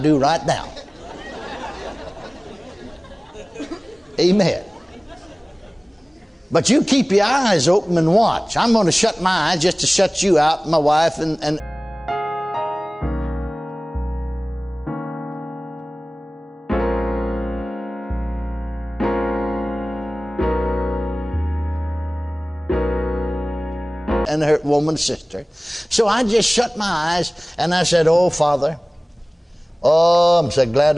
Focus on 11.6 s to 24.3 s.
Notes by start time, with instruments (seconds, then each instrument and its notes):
Already playing: 808-style bass A#1, grand piano C#3 G#3 C4 G#4 C5 F5 G#5
12.08 grand piano G#4 F5
12.54 grand piano D#5 A#5
13.01 808-style bass B1, grand piano D#3 A#3 C#4
13.94 808-style bass B1
14.86 grand piano D#3 A#3 C#4
16.70 808-style bass A#1, grand piano G#3 C4 C#4 F4 A4
16.80 grand piano A#4
18.10 808-style bass A#1
19.00 grand piano G#3 C4 C#4 F4 A#4
20.39 808-style bass B1, grand piano F#3 B3 C#4 D#4 A#4
21.33 808-style bass D#2
22.69 808-style bass B1, grand piano F#3 B3 C#4 D#4 A#4
24.08 808-style bass A#1, grand piano G#3 C4 C#4 F4 A#4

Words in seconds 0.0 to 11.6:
do right now. Amen. But you keep your eyes open and watch. I'm going to shut my eyes just to shut you out, my wife and, and,